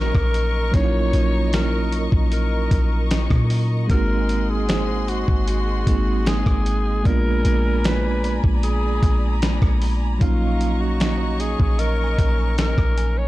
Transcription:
0.00 0.12 A#1 loud
0.00 0.68 F#3 medium
0.00 0.69 A#3 medium
0.00 0.70 C#4 medium
0.00 0.71 D#4 medium
0.00 0.76 A#4 loud
0.00 3.86 A#4 medium
0.00 7.01 D#5 medium
0.00 0.72 F5 medium
0.00 3.86 A#5 medium
0.00 3.86 C#6 medium
0.15 0.71 A#1 loud
0.15 kick loud
0.15 cross-stick medium
0.34 closed hi-hat medium
0.71 1.12 A#1 loud
0.71 3.84 F#3 medium
0.71 3.85 A#3 medium
0.71 3.86 C#4 medium
0.71 1.97 C#5 medium
0.71 1.53 C#5 loud
0.71 kick loud
0.71 closed hi-hat medium
0.76 3.87 D#4 medium
0.76 0.82 E4 medium
0.84 3.91 F4 medium
1.13 2.08 A#1 loud
1.13 closed hi-hat medium
1.53 2.02 A#4 loud
1.53 snare loud
1.53 closed hi-hat medium
1.92 closed hi-hat medium
2.12 2.69 A#1 loud
2.12 kick loud
2.32 3.07 A#4 medium
2.32 closed hi-hat medium
2.71 3.28 A#1 loud
2.71 kick medium
2.71 closed hi-hat medium
3.11 snare loud
3.11 closed hi-hat medium
3.30 3.87 A#2 loud
3.30 kick medium
3.30 cross-stick medium
3.50 open hi-hat medium
3.87 5.24 G#1 loud
3.87 5.82 G#3 medium
3.87 5.83 A#3 medium
3.87 5.83 C4 medium
3.87 7.02 G#4 medium
3.87 4.52 A#4 loud
3.87 7.02 F#5 medium
3.87 7.02 C6 medium
3.87 kick loud
3.87 closed hi-hat medium
3.92 5.84 D#4 medium
3.92 5.85 F#4 medium
4.29 closed hi-hat medium
4.50 5.11 G#4 medium
4.69 5.92 C5 medium
4.69 snare loud
4.69 closed hi-hat medium
5.08 5.48 F#4 medium
5.08 closed hi-hat medium
5.28 5.85 G#1 loud
5.28 kick loud
5.47 6.29 F#4 medium
5.47 closed hi-hat medium
5.86 6.44 G#1 loud
5.86 7.02 G#3 medium
5.86 7.03 A#3 soft
5.86 7.06 C4 soft
5.86 7.06 D#4 soft
5.86 7.07 G#4 medium
5.86 kick medium
5.86 closed hi-hat medium
6.26 7.08 G#4 loud
6.26 snare loud
6.26 closed hi-hat medium
6.46 7.03 G#1 loud
6.46 kick medium
6.46 cross-stick medium
6.66 closed hi-hat medium
7.03 7.43 A#1 loud
7.03 10.16 G#3 medium
7.03 10.17 A#3 medium
7.03 10.17 B3 medium
7.03 7.87 A#4 loud
7.03 8.28 D5 medium
7.03 10.18 D5 medium
7.03 10.18 G#5 medium
7.03 13.28 A#5 medium
7.03 10.18 B5 medium
7.03 kick loud
7.03 closed hi-hat medium
7.08 10.18 D4 medium
7.08 10.19 F4 medium
7.45 8.40 A#1 loud
7.45 closed hi-hat medium
7.84 8.37 B4 loud
7.84 snare loud
7.84 closed hi-hat medium
8.24 closed hi-hat medium
8.44 9.00 A#1 loud
8.44 kick medium
8.63 9.39 G#4 medium
8.63 closed hi-hat medium
9.03 9.60 A#1 loud
9.03 kick medium
9.03 closed hi-hat medium
9.42 snare loud
9.42 closed hi-hat medium
9.62 10.19 A#1 loud
9.62 kick medium
9.62 cross-stick medium
9.82 open hi-hat medium
10.19 11.55 A#1 loud
10.19 13.28 F#3 medium
10.19 13.28 A#3 medium
10.19 13.28 C#4 medium
10.19 10.82 F4 medium
10.19 13.28 C#5 medium
10.19 13.28 D#5 medium
10.19 13.28 C#6 medium
10.19 kick loud
10.19 closed hi-hat medium
10.23 13.28 D#4 medium
10.23 13.28 F5 medium
10.61 closed hi-hat medium
10.81 11.42 F#4 medium
11.00 snare loud
11.00 closed hi-hat medium
11.40 11.81 G#4 medium
11.40 closed hi-hat medium
11.60 12.16 A#1 loud
11.60 kick loud
11.79 12.58 A#4 loud
11.79 13.02 D#5 medium
11.79 closed hi-hat medium
12.04 12.96 G#5 medium
12.18 12.75 A#1 loud
12.18 kick medium
12.18 closed hi-hat medium
12.28 13.28 A#5 medium
12.58 13.19 A#4 loud
12.58 snare loud
12.58 closed hi-hat medium
12.78 13.28 A#1 loud
12.78 kick loud
12.78 cross-stick medium
12.97 13.28 G#5 medium
12.97 closed hi-hat medium
13.18 13.28 C#5 loud

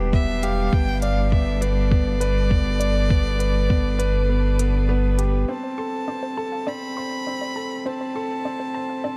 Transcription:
0.00 0.70 E1 medium
0.00 0.73 C3 medium
0.00 5.49 G3 medium
0.00 0.13 B3 medium
0.00 7.14 D4 medium
0.00 1.56 E4 medium
0.00 0.43 G4 loud
0.00 0.75 B4 medium
0.13 0.42 B3 medium
0.13 0.44 E5 loud
0.13 kick loud
0.43 0.60 G4 medium
0.43 0.75 F5 loud
0.43 closed hi-hat medium
0.73 5.45 G1 medium
0.73 1.01 B3 medium
0.73 1.01 G5 loud
0.73 kick loud
1.02 1.31 D5 medium
1.02 1.30 F5 medium
1.02 closed hi-hat medium
1.31 1.60 B3 medium
1.31 1.62 E5 medium
1.31 kick medium
1.41 6.83 A4 medium
1.61 1.79 B4 medium
1.61 4.88 D5 loud
1.61 closed hi-hat medium
1.91 2.20 B3 medium
1.91 kick loud
2.21 2.38 B4 loud
2.21 closed hi-hat medium
2.43 7.39 B4 medium
2.50 2.79 B3 medium
2.50 kick medium
2.80 3.08 D5 medium
2.80 closed hi-hat medium
3.09 3.38 B3 medium
3.09 kick medium
3.39 3.57 B4 medium
3.39 closed hi-hat medium
3.69 3.98 B3 medium
3.69 kick medium
3.99 4.16 B4 loud
3.99 closed hi-hat medium
4.29 4.58 B3 medium
4.59 4.87 B3 medium
4.59 closed hi-hat medium
4.89 5.17 B3 loud
5.19 5.47 G4 medium
5.19 closed hi-hat medium
5.48 9.17 D3 medium
5.48 5.77 C4 medium
5.48 5.57 C5 medium
5.48 6.70 A5 medium
5.63 5.76 C5 medium
5.78 5.95 A4 medium
5.78 5.83 C6 medium
6.06 9.17 A3 medium
6.06 6.36 C4 medium
6.06 6.16 D5 medium
6.13 9.17 F4 medium
6.23 6.31 C5 medium
6.28 9.17 E4 medium
6.37 6.54 A4 medium
6.37 6.50 A5 medium
6.52 6.60 F5 medium
6.67 6.95 C4 medium
6.67 6.75 D5 loud
6.67 7.88 B5 medium
6.97 7.25 C5 medium
6.97 7.02 C6 medium
7.11 7.16 A5 medium
7.27 7.55 C4 medium
7.27 7.35 D5 medium
7.41 7.46 D5 medium
7.56 7.73 A4 medium
7.56 7.68 A5 medium
7.71 7.76 A5 medium
7.86 8.14 C4 medium
7.86 7.94 C5 medium
7.86 9.17 A5 medium
8.01 8.13 C5 medium
8.15 8.32 A4 medium
8.15 8.21 C6 loud
8.45 8.74 C4 medium
8.45 8.53 D5 medium
8.60 8.68 C5 medium
8.75 9.03 C5 medium
8.75 8.87 A5 medium
8.89 8.98 F5 medium
9.04 9.17 C4 medium
9.04 9.13 D5 medium

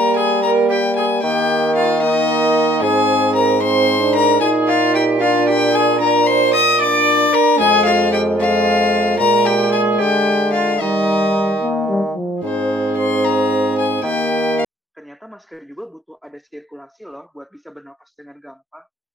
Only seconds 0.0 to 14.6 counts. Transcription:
0.00 1.19 G3 medium
0.00 0.39 A#3 medium
0.00 0.18 A#4 medium
0.00 0.15 A#5 medium
0.16 0.42 G#4 medium
0.16 0.42 G#5 medium
0.43 1.21 A#3 medium
0.43 0.69 A#4 medium
0.43 0.51 A#5 medium
0.70 0.78 G4 medium
0.70 0.95 G5 medium
0.96 1.05 G#4 medium
0.96 1.22 G#5 medium
1.22 2.84 D#3 medium
1.22 2.02 A#3 medium
1.22 1.75 G4 medium
1.22 1.75 G5 medium
1.76 2.03 F4 medium
1.76 2.02 F5 medium
2.02 2.81 A#3 medium
2.02 2.84 D#4 medium
2.02 2.81 D#5 medium
2.82 4.41 G#2 medium
2.82 3.60 C4 medium
2.82 3.35 G#4 medium
2.82 3.34 G#5 loud
3.35 3.61 A#4 medium
3.35 3.61 A#5 medium
3.62 4.03 C4 medium
3.62 4.17 C5 medium
3.62 4.14 C6 loud
4.01 4.40 D4 medium
4.15 4.41 A#4 medium
4.15 4.40 A#5 loud
4.41 7.28 A#2 medium
4.41 5.19 D#4 medium
4.41 4.70 G#4 medium
4.41 4.49 G#5 medium
4.68 4.96 F4 medium
4.68 4.94 F5 medium
4.94 5.22 G4 medium
4.94 5.03 G5 medium
5.20 5.98 D4 medium
5.20 5.49 F4 medium
5.20 5.47 F5 medium
5.47 5.73 G4 medium
5.47 5.76 G5 loud
5.73 5.99 G#4 medium
5.73 6.00 G#5 loud
5.99 6.51 D4 medium
5.99 6.26 A#4 medium
5.99 6.28 A#5 medium
6.26 6.55 C5 medium
6.26 6.53 C6 loud
6.53 6.81 D#5 medium
6.53 6.79 D#6 loud
6.79 7.61 D4 medium
6.79 7.34 D5 loud
6.79 7.35 D6 loud
7.33 7.59 A#4 medium
7.33 7.59 A#5 loud
7.59 9.16 F2 medium
7.59 8.38 G#3 medium
7.59 7.88 G#4 medium
7.59 7.84 G#5 loud
7.85 8.12 F4 medium
7.85 8.12 F5 medium
8.13 8.21 G4 medium
8.13 8.21 G5 medium
8.39 9.18 G#3 medium
8.39 9.18 F4 medium
8.39 9.18 F5 loud
9.19 10.02 A#2 medium
9.19 10.76 G#3 medium
9.19 9.47 A#4 medium
9.19 9.48 A#5 loud
9.45 9.72 G4 medium
9.45 9.72 G5 medium
9.72 10.01 G#4 medium
9.72 9.80 G#5 medium
9.99 10.81 D3 medium
9.99 10.53 G4 medium
9.99 10.52 G5 medium
10.53 10.80 F4 medium
10.53 10.81 F5 medium
10.80 12.13 D#3 medium
10.80 11.55 G3 medium
10.80 11.60 D#4 medium
10.80 11.61 D#5 medium
11.62 11.87 A#3 medium
11.89 12.01 G3 medium
12.15 12.42 F3 medium
12.42 14.00 G#2 medium
12.42 14.00 C4 medium
12.42 14.05 G#4 medium
12.42 12.93 C5 medium
12.97 13.26 C6 medium
13.24 13.77 A#5 medium
13.78 14.03 G#5 medium
14.03 14.65 D#3 medium
14.03 14.65 A#3 medium
14.03 14.65 G4 medium
14.03 14.56 G5 medium
14.59 14.65 F5 medium

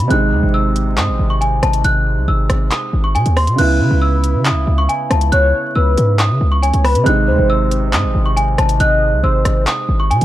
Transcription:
0.08 0.34 G#1 loud
0.08 3.53 C3 medium
0.08 3.54 G#3 medium
0.08 0.51 F#6 loud
0.08 closed hi-hat medium
0.13 3.56 D#4 medium
0.32 0.43 D#2 loud
0.43 0.99 G#1 loud
0.54 0.95 E6 medium
0.76 closed hi-hat medium
0.97 1.10 G#2 loud
0.97 1.28 D#6 medium
0.97 clap loud
0.97 closed hi-hat medium
1.08 1.19 G#1 loud
1.19 1.61 G#1 loud
1.30 1.40 C#6 medium
1.41 1.61 G#5 medium
1.41 closed hi-hat medium
1.63 1.84 G#1 loud
1.63 1.83 A5 medium
1.63 cross-stick medium
1.63 closed hi-hat medium
1.73 closed hi-hat medium
1.84 2.19 G#1 loud
1.84 2.25 F#6 loud
1.84 closed hi-hat medium
2.17 2.27 C2 loud
2.28 2.49 G#1 loud
2.28 2.69 E6 medium
2.50 2.71 G#1 loud
2.50 cross-stick loud
2.50 closed hi-hat medium
2.71 3.02 D#6 medium
2.71 clap loud
2.71 closed hi-hat medium
2.93 3.16 G#1 loud
3.04 3.14 C#6 medium
3.15 3.25 C3 loud
3.15 3.35 G#5 medium
3.15 closed hi-hat medium
3.26 3.49 D#2 loud
3.26 closed hi-hat medium
3.37 3.57 C6 medium
3.37 cross-stick loud
3.37 open hi-hat medium
3.47 3.58 C3 medium
3.47 closed hi-hat medium
3.56 3.82 C#2 loud
3.56 7.01 C#3 medium
3.56 7.02 B3 medium
3.56 3.99 F#6 loud
3.56 closed hi-hat medium
3.56 crash loud
3.61 7.04 E4 medium
3.80 3.90 C#3 loud
3.80 4.42 B4 medium
3.91 4.36 C#2 loud
4.02 4.43 E6 medium
4.24 closed hi-hat medium
4.34 4.52 C#3 loud
4.45 4.76 D#6 medium
4.45 clap loud
4.45 closed hi-hat medium
4.51 4.66 C#2 loud
4.67 4.88 C#2 loud
4.78 4.88 C#6 medium
4.89 5.09 G#5 medium
4.89 closed hi-hat medium
5.10 5.31 C#2 loud
5.10 5.31 A5 medium
5.10 cross-stick medium
5.10 closed hi-hat medium
5.21 closed hi-hat medium
5.32 5.53 C#2 loud
5.32 5.73 C#5 loud
5.32 5.73 F#6 loud
5.32 closed hi-hat medium
5.76 5.97 C#2 loud
5.76 6.17 B4 medium
5.76 6.17 E6 medium
5.97 6.32 G#2 loud
5.97 closed hi-hat medium
6.19 6.50 D#6 medium
6.19 clap loud
6.19 closed hi-hat medium
6.30 6.40 C#3 loud
6.41 6.72 C#2 loud
6.52 6.62 C#6 medium
6.62 6.83 C#5 medium
6.62 6.83 G#5 medium
6.62 closed hi-hat medium
6.74 6.97 C#2 loud
6.74 closed hi-hat medium
6.84 7.05 B4 medium
6.84 7.04 B5 medium
6.84 cross-stick medium
6.84 open hi-hat medium
6.95 7.06 C#3 loud
6.95 closed hi-hat medium
7.04 7.29 G#1 loud
7.04 10.25 C3 medium
7.04 10.25 G#3 medium
7.04 7.47 F#6 loud
7.04 closed hi-hat medium
7.09 10.25 D#4 medium
7.28 7.38 D#2 loud
7.28 7.89 C5 medium
7.39 7.95 G#1 loud
7.50 7.91 E6 medium
7.71 closed hi-hat medium
7.93 8.05 G#2 loud
7.93 8.24 D#6 medium
7.93 clap loud
7.93 closed hi-hat medium
8.04 8.14 G#1 loud
8.15 8.57 G#1 loud
8.26 8.36 C#6 medium
8.37 8.57 G#5 medium
8.37 closed hi-hat medium
8.58 8.79 G#1 loud
8.58 8.78 A5 medium
8.58 cross-stick loud
8.58 closed hi-hat medium
8.69 closed hi-hat medium
8.80 9.14 G#1 loud
8.80 9.21 D#5 loud
8.80 9.21 F#6 loud
8.80 closed hi-hat medium
9.13 9.23 C2 loud
9.23 9.44 G#1 loud
9.23 9.64 C5 medium
9.23 9.65 E6 medium
9.45 9.66 G#1 loud
9.45 cross-stick loud
9.45 closed hi-hat medium
9.67 9.98 D#6 medium
9.67 clap loud
9.67 closed hi-hat medium
9.89 10.12 G#1 loud
10.00 10.10 C#6 medium
10.11 10.21 C3 loud
10.11 10.25 G#5 medium
10.11 closed hi-hat medium
10.21 10.25 D#2 loud
10.21 closed hi-hat medium

